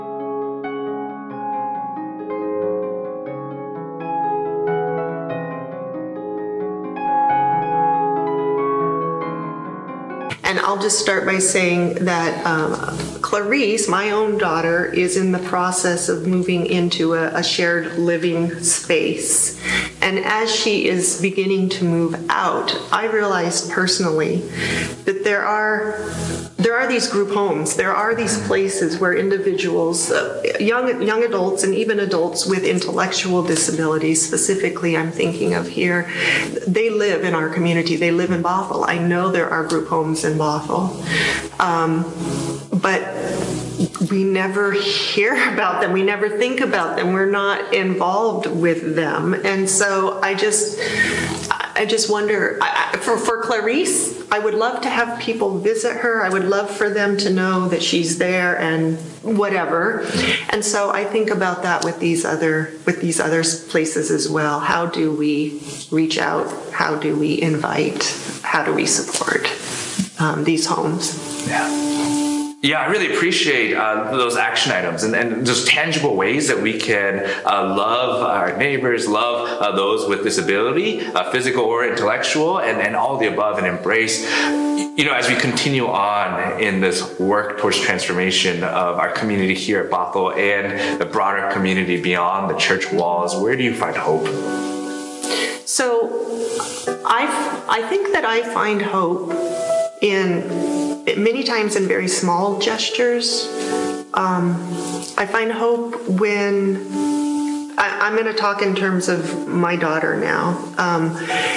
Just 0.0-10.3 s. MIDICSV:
0, 0, Header, 1, 2, 480
1, 0, Start_track
1, 0, Key_signature, 4, "minor"
1, 0, Tempo, 657895
1, 954, Time_signature, 3, 2, 24, 8
1, 2379, Tempo, 728155
1, 2859, Tempo, 663717
1, 3339, Tempo, 645161
1, 4299, Tempo, 674157
1, 5259, Tempo, 647249
1, 7488, End_track
2, 0, Start_track
2, 0, Title_t, "Harp"
2, 0, Program_c, 0, 46
2, 0, Note_on_c, 0, 49, 40
2, 0, Note_on_c, 0, 56, 30
2, 0, Note_on_c, 0, 61, 32
2, 0, Note_on_c, 0, 68, 41
2, 0, Note_on_c, 0, 73, 54
2, 0, Note_on_c, 0, 76, 56
2, 133, Note_off_c, 0, 61, 0
2, 142, Note_on_c, 0, 61, 38
2, 294, Note_off_c, 0, 68, 0
2, 302, Note_on_c, 0, 68, 38
2, 456, Note_off_c, 0, 61, 0
2, 463, Note_on_c, 0, 61, 39
2, 466, Note_on_c, 0, 78, 65
2, 620, Note_off_c, 0, 56, 0
2, 629, Note_on_c, 0, 56, 37
2, 787, Note_off_c, 0, 61, 0
2, 796, Note_on_c, 0, 61, 38
2, 946, Note_on_c, 0, 48, 38
2, 954, Note_on_c, 0, 80, 55
2, 970, Note_off_c, 0, 76, 0
2, 972, Note_off_c, 0, 49, 0
2, 973, Note_off_c, 0, 73, 0
2, 974, Note_off_c, 0, 61, 0
2, 1114, Note_on_c, 0, 60, 34
2, 1274, Note_on_c, 0, 54, 36
2, 1287, Note_off_c, 0, 78, 0
2, 1431, Note_on_c, 0, 63, 44
2, 1589, Note_off_c, 0, 68, 0
2, 1598, Note_on_c, 0, 68, 39
2, 1676, Note_on_c, 0, 72, 56
2, 1753, Note_off_c, 0, 63, 0
2, 1762, Note_on_c, 0, 63, 40
2, 1900, Note_off_c, 0, 54, 0
2, 1909, Note_on_c, 0, 54, 44
2, 2051, Note_off_c, 0, 60, 0
2, 2059, Note_on_c, 0, 60, 41
2, 2212, Note_off_c, 0, 54, 0
2, 2221, Note_on_c, 0, 54, 39
2, 2377, Note_on_c, 0, 49, 40
2, 2378, Note_on_c, 0, 73, 56
2, 2395, Note_off_c, 0, 48, 0
2, 2396, Note_off_c, 0, 60, 0
2, 2399, Note_off_c, 0, 54, 0
2, 2400, Note_off_c, 0, 72, 0
2, 2403, Note_off_c, 0, 63, 0
2, 2540, Note_on_c, 0, 61, 42
2, 2702, Note_on_c, 0, 52, 41
2, 2859, Note_off_c, 0, 80, 0
2, 2866, Note_on_c, 0, 64, 41
2, 2869, Note_on_c, 0, 80, 72
2, 3028, Note_off_c, 0, 68, 0
2, 3036, Note_on_c, 0, 68, 47
2, 3184, Note_off_c, 0, 64, 0
2, 3193, Note_on_c, 0, 64, 43
2, 3343, Note_off_c, 0, 52, 0
2, 3350, Note_on_c, 0, 52, 47
2, 3352, Note_on_c, 0, 78, 75
2, 3421, Note_off_c, 0, 56, 0
2, 3491, Note_off_c, 0, 61, 0
2, 3500, Note_on_c, 0, 61, 42
2, 3579, Note_on_c, 0, 76, 72
2, 3653, Note_off_c, 0, 52, 0
2, 3662, Note_on_c, 0, 52, 44
2, 3751, Note_off_c, 0, 78, 0
2, 3813, Note_on_c, 0, 48, 50
2, 3818, Note_on_c, 0, 75, 65
2, 3836, Note_off_c, 0, 73, 0
2, 3837, Note_off_c, 0, 49, 0
2, 3838, Note_off_c, 0, 61, 0
2, 3838, Note_off_c, 0, 76, 0
2, 3840, Note_off_c, 0, 52, 0
2, 3842, Note_off_c, 0, 64, 0
2, 3974, Note_on_c, 0, 60, 45
2, 4128, Note_on_c, 0, 54, 44
2, 4295, Note_on_c, 0, 63, 48
2, 4441, Note_off_c, 0, 68, 0
2, 4449, Note_on_c, 0, 68, 50
2, 4598, Note_off_c, 0, 63, 0
2, 4606, Note_on_c, 0, 63, 42
2, 4758, Note_off_c, 0, 54, 0
2, 4767, Note_on_c, 0, 54, 50
2, 4928, Note_off_c, 0, 60, 0
2, 4937, Note_on_c, 0, 60, 45
2, 5016, Note_off_c, 0, 80, 0
2, 5024, Note_on_c, 0, 80, 89
2, 5093, Note_off_c, 0, 54, 0
2, 5102, Note_on_c, 0, 54, 49
2, 5257, Note_on_c, 0, 49, 51
2, 5260, Note_on_c, 0, 78, 77
2, 5277, Note_off_c, 0, 48, 0
2, 5277, Note_off_c, 0, 60, 0
2, 5278, Note_off_c, 0, 63, 0
2, 5278, Note_off_c, 0, 75, 0
2, 5279, Note_off_c, 0, 54, 0
2, 5424, Note_on_c, 0, 52, 48
2, 5494, Note_off_c, 0, 80, 0
2, 5503, Note_on_c, 0, 80, 75
2, 5577, Note_on_c, 0, 61, 42
2, 5667, Note_off_c, 0, 78, 0
2, 5728, Note_off_c, 0, 68, 0
2, 5737, Note_on_c, 0, 68, 51
2, 5904, Note_on_c, 0, 64, 50
2, 5983, Note_on_c, 0, 83, 77
2, 6057, Note_off_c, 0, 68, 0
2, 6066, Note_on_c, 0, 68, 47
2, 6206, Note_off_c, 0, 61, 0
2, 6212, Note_on_c, 0, 85, 76
2, 6215, Note_on_c, 0, 61, 50
2, 6366, Note_off_c, 0, 52, 0
2, 6375, Note_on_c, 0, 52, 46
2, 6386, Note_off_c, 0, 83, 0
2, 6523, Note_off_c, 0, 61, 0
2, 6532, Note_on_c, 0, 61, 45
2, 6679, Note_on_c, 0, 39, 54
2, 6685, Note_on_c, 0, 84, 72
2, 6704, Note_off_c, 0, 85, 0
2, 6707, Note_off_c, 0, 49, 0
2, 6707, Note_off_c, 0, 52, 0
2, 6707, Note_off_c, 0, 61, 0
2, 6709, Note_off_c, 0, 64, 0
2, 6709, Note_off_c, 0, 80, 0
2, 6710, Note_off_c, 0, 68, 0
2, 6843, Note_on_c, 0, 51, 44
2, 7005, Note_on_c, 0, 54, 44
2, 7177, Note_on_c, 0, 60, 54
2, 7340, Note_on_c, 0, 66, 50
2, 7420, Note_on_c, 0, 80, 75
2, 7488, Note_off_c, 0, 39, 0
2, 7488, Note_off_c, 0, 51, 0
2, 7488, Note_off_c, 0, 54, 0
2, 7488, Note_off_c, 0, 60, 0
2, 7488, Note_off_c, 0, 66, 0
2, 7488, Note_off_c, 0, 80, 0
2, 7488, Note_off_c, 0, 84, 0
2, 7488, End_track
0, 0, End_of_file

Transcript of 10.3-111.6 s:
And I'll just start by saying that um, Clarice, my own daughter, is in the process of moving into a, a shared living space. And as she is beginning to move out, I realized personally that there are there are these group homes. There are these places where individuals, uh, young young adults, and even adults with intellectual disabilities, specifically, I'm thinking of here, they live in our community. They live in Bothell. I know there are group homes in Bothell, um, but we never hear about them. We never think about them. We're not involved with them, and so I just. I just wonder I, for, for Clarice, I would love to have people visit her. I would love for them to know that she's there and whatever. And so I think about that with these other with these other places as well. How do we reach out? How do we invite? How do we support um, these homes? Yeah. Yeah, I really appreciate uh, those action items and, and tangible ways that we can uh, love our neighbors, love uh, those with disability, uh, physical or intellectual, and, and all the above, and embrace. You know, as we continue on in this work towards transformation of our community here at Bothell and the broader community beyond the church walls, where do you find hope? So, I I think that I find hope in many times in very small gestures. Um, I find hope when I, am going to talk in terms of my daughter now. Um,